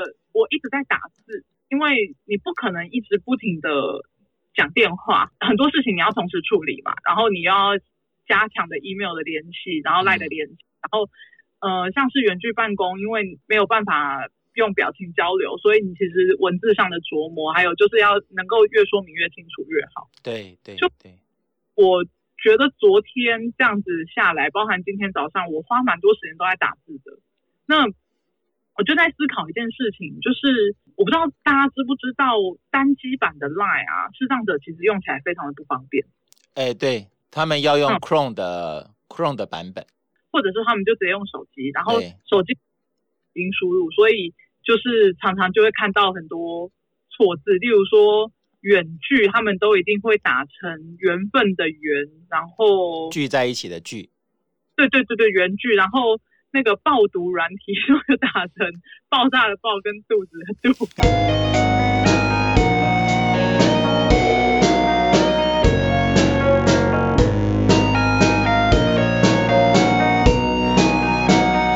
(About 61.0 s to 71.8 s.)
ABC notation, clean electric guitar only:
X:1
M:3/4
L:1/8
Q:1/4=117
K:Blyd
V:1 name="Clean electric guitar"
G,, D, F, B, A D | A,, D, D, F, D C | B,,2 F, D A, D | F,,2 E, C A, C |
G,,2 B, A D A | A,,2 F, D C D | B,,2 F, D A, D |]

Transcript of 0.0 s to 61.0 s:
我一直在打字，因为你不可能一直不停的讲电话，很多事情你要同时处理嘛。然后你要 加强的 email 的联系，然后 LINE 的联系，嗯、然后 呃，像是远距办公，因为没有办法用表情交流，所以你其实文字上的琢磨，还有就是要能够越说明越清楚越好。对对，就对。我觉得昨天这样子下来，包含今天早上，我花蛮多时间都在打字的。那我就在思考一件事情，就是我不知道大家知不知道，单机版的 Line 啊，视障者其实用起来非常的不方便。哎，对，他们要用 Chrome 的、嗯、Chrome 的版本，或者是他们就直接用手机，然后手机已经输入，所以就是常常就会看到很多错字，例如说。远距，他们都一定会打成缘分的缘，然后聚在一起的聚。对对对对，缘聚，然后那个爆毒软体 就打成爆炸的爆跟肚子的肚，